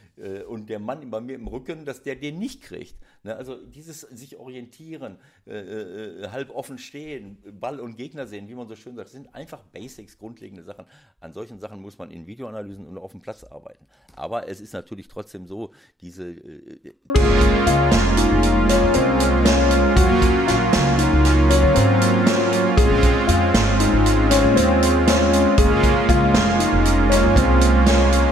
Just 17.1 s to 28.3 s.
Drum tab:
CC |x----------|-----------|-----------|-----------|
HH |-xxxxxxxxxx|xxxxxxxxxxx|xxxxxxxxxxx|xxxxxxxxxxx|
SD |---o--o--o-|--oo-o---o-|---o--o--o-|---o--o--o-|
BD |oo---------|oo---------|oo---------|ooo----o---|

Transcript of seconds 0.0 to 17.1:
Äh, und der Mann bei mir im Rücken, dass der den nicht kriegt. Ne, also dieses sich orientieren, äh, äh, halb offen stehen, Ball und Gegner sehen, wie man so schön sagt, sind einfach Basics, grundlegende Sachen. An solchen Sachen muss man in Videoanalysen und auf dem Platz arbeiten. Aber es ist natürlich trotzdem so, diese, äh,